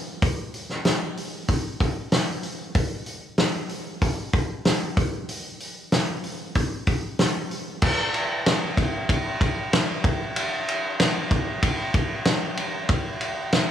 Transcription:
0.22 kick, open hi-hat
0.54 open hi-hat
0.69 snare
0.85 snare, open hi-hat
1.17 open hi-hat
1.48 kick, open hi-hat
1.80 kick, open hi-hat
2.12 snare, open hi-hat
2.43 open hi-hat
2.75 kick, open hi-hat
3.06 open hi-hat
3.38 snare, open hi-hat
3.69 open hi-hat
4.02 kick, open hi-hat
4.33 kick, open hi-hat
4.65 snare, open hi-hat
4.97 kick, open hi-hat
5.29 open hi-hat
5.60 open hi-hat
5.92 snare, open hi-hat
6.24 open hi-hat
6.55 kick, open hi-hat
6.87 kick, open hi-hat
7.19 snare, open hi-hat
7.51 open hi-hat
7.82 kick, crash
8.14 ride
8.46 snare, ride
8.77 kick, ride
9.09 kick, ride
9.41 kick, ride
9.73 snare, ride
10.04 kick, ride
10.36 ride
10.68 ride
11.00 snare, ride
11.31 kick, ride
11.63 kick, ride
11.94 kick, ride
12.25 snare, ride
12.57 ride
12.89 kick, ride
13.21 ride
13.53 snare, ride

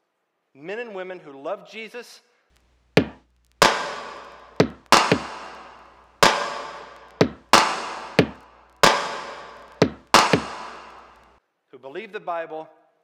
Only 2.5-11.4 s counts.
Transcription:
2.97 kick
3.63 clap
4.60 kick
4.93 clap
5.12 kick
6.23 clap
7.21 kick
7.54 clap
8.19 kick
8.84 clap
9.82 kick
10.15 clap
10.33 kick

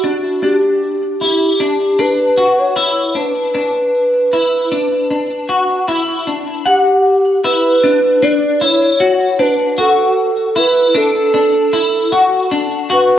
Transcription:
Already playing: F#4
0.04 D4
0.43 D4 G4
1.21 E4 G4
1.60 D4
1.99 D4 B4
2.37 F#4
2.59 C#5
2.76 E4
3.11 C#5
3.15 D4 B4
3.55 D4
4.33 E4
4.71 D4
5.10 D4
5.49 F#4
5.88 E4
6.27 D4
6.66 G4 F#5
7.44 E4 B4
7.83 D4
8.22 D4 D5
8.61 E4 C#5
9.00 F#4
9.39 D4 B4
9.78 F#4 A4
10.56 E4 B4
10.95 D4 A4
11.34 D4
11.73 E4
12.12 F#4
12.52 D4
12.90 F#4 B4

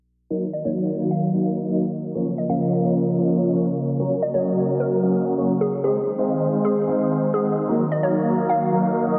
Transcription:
0.30 D#3 F#3 A#3 D#4 F#4 A#4 D#5
0.53 D#5
0.65 F#3 A#3 D#4 A#4 C#5 F5
0.99 F#3 A#3 D#4 A#4 F5
1.11 F5
1.34 F#3 A#3 D#4 A#4 F5
1.69 F#3 A#3 D#4 A#4 D#5
2.15 C#3 F3 A#3 C#4 F4 A#4 C#5
2.38 D#5
2.49 F3 A#3 C#4 A#4 D#5 F5
2.84 F3 A#3 C#4 A#4 D#5
3.19 F3 A#3 C#4 A#4 D#5
3.53 F3 A#3 C#4 A#4 C#5
3.99 F#3 A#3 C#4 F#4 A#4 C#5
4.22 D#5
4.34 F#3 A#3 C#4 A#4 C#5 D#5
4.69 F#3 A#3 C#4 A#4 D#5
4.80 A#4
5.03 F#3 A#3 C#4 A#4 D#5
5.38 F#3 A#3 C#4 A#4 C#5
5.61 G#4
5.84 D#3 G#3 C4 D#4 G#4 C5 D#5
6.19 G#3 C4 D#4 C5 F5
6.53 G#3 C4 D#4 C5 F5
6.65 G#4
6.88 G#3 C4 D#4 C5 F5
7.11 G#3 C4 D#4 C5 F5
7.34 G#3 C4 D#4 G#4 C5 F#5
7.69 F#3 A#3 D#4 F#4 A#4 D#5
7.92 D#5
8.03 F#3 A#3 D#4 A#4 C#5 F5
8.38 F#3 A#3 D#4 A#4 F5
8.49 F5
8.72 F#3 A#3 D#4 A#4 F5
9.07 F#3 A#3 D#4 A#4 D#5

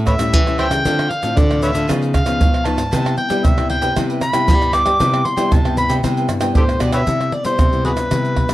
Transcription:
Already playing: A2 G3 C#4 E4
0.06 B4 C#5 E5, muted cavaquinho stroke, pandeiro, tamborim, shaker, surdo
0.18 A2 G3 C#4 E4 A4 C#5 E5, pandeiro, tamborim, shaker
0.33 E3 G4 A4 C#5 E5, pandeiro, shaker, surdo
0.47 G3 C#4 E4, pandeiro, tamborim, shaker
0.58 G4 A4 C5 C#5 E5 G5, pandeiro, tamborim
0.70 C#3 A4 C#5 E5, pandeiro, tamborim, shaker
0.85 D3 A3 C4 D4 F4 A4 C5 F5, pandeiro, shaker, surdo
0.98 A4 C5 F5, pandeiro, tamborim, shaker
1.10 F5, muted cavaquinho stroke, pandeiro
1.22 A2 A3 C4 F4 A4 C5 F5, pandeiro, shaker
1.37 A2 D3 D5, pandeiro, tamborim, shaker, surdo
1.50 A3 C4 F4 A4 C5 F5, pandeiro, tamborim, shaker
1.61 D4 A4 B4 C5 C#5 E5 F5, pandeiro, shaker
1.73 D3 A4 C5 F5, pandeiro, shaker
1.88 C#3 F3 B3 D#4 F4 B4 C#5 F5, pandeiro, tamborim, shaker, surdo
2.02 B4 C#5 F5, pandeiro, shaker
2.13 F5, muted cavaquinho stroke, pandeiro, tamborim, shaker, surdo
2.25 C#3 F3 B3 D#4 B4 C#5 F5, pandeiro, tamborim, shaker
2.40 G#2 F4 B4 C#5 F5, pandeiro, shaker, surdo
2.54 pandeiro, tamborim, shaker
2.65 F3 B3 D#4 F4 B4 C#5 F5 A5, pandeiro, tamborim, shaker
2.77 G#2 B4 C#5 F5, pandeiro, tamborim, shaker
2.91 C3 G3 B3 E4 B4 C5 G5, pandeiro, shaker, surdo
3.05 B4 C5 G5, pandeiro, tamborim, shaker
3.16 G5, muted cavaquinho stroke, pandeiro
3.29 G3 B3 E4 B4 C5 G5, pandeiro, shaker
3.45 G2 C3 E5, pandeiro, tamborim, shaker, surdo
3.57 G3 B3 E4 B4 C5 G5, pandeiro, tamborim, shaker
3.69 E4 B4 C5 G5, pandeiro
3.81 C3 B4 C5 G5, pandeiro, shaker
3.96 C3 G3 B3 E4 B4 C5 G5, pandeiro, tamborim, shaker, surdo
4.09 B4 C5 G5, pandeiro, shaker
4.21 B5, muted cavaquinho stroke, pandeiro, tamborim, shaker
4.33 C3 G3 B3 E4 B4 C5 G5, pandeiro, tamborim, shaker
4.48 G2 G3 E4 B4 C5 G5, pandeiro, shaker, surdo
4.62 pandeiro, tamborim, shaker
4.73 G3 B3 E4 B4 C5 G5 D6, pandeiro, tamborim, shaker
4.85 G3 B4 C5 G5, pandeiro, tamborim, shaker
4.99 C3 G3 B3 E4 B4 C5 G5, pandeiro, shaker, surdo
5.13 B4 C5 G5, pandeiro, tamborim, shaker
5.25 C6, muted cavaquinho stroke, pandeiro
5.36 G3 B3 E4 B4 C5 G5, pandeiro, shaker
5.51 G2 C3 A5, pandeiro, tamborim, shaker, surdo
5.65 G3 B3 E4 B4 C5 G5, pandeiro, tamborim, shaker
5.77 E4 B4 C5 G5 B5, pandeiro, shaker
5.89 C3 B4 C5 G5, pandeiro, shaker
6.03 C3 G3 B3 E4 B4 C5 G5, pandeiro, tamborim, shaker, surdo
6.17 B4 C5 G5, pandeiro, shaker
6.29 G2, muted cavaquinho stroke, pandeiro, tamborim, shaker
6.41 G3 B3 E4 B4 C5 G5, pandeiro, tamborim, shaker
6.55 G2 A2 E4 G4 A4 B4 C5 G5, pandeiro, shaker, surdo
6.69 pandeiro, tamborim, shaker
6.80 B2 G3 B3 E4 B4 C5 D5 G5, pandeiro, tamborim, shaker
6.92 B4 C5 C#5 E5 G5, pandeiro, tamborim, shaker
7.07 C3 G3 B3 E4, pandeiro, shaker, surdo
7.21 pandeiro, tamborim, shaker
7.32 D5, pandeiro
7.45 G3 B3 E4 C5, pandeiro, shaker
7.59 G2 C3, pandeiro, tamborim, shaker, surdo
7.73 G3 B3 E4, pandeiro, shaker
7.85 F#4 G#4 B4, pandeiro
7.97 C3, pandeiro, tamborim, shaker
8.11 C3 G3 B3 E4, pandeiro, tamborim, shaker, surdo
8.25 pandeiro, shaker
8.36 pandeiro, tamborim, surdo
8.49 C3 G3 B3 E4, pandeiro, tamborim, shaker

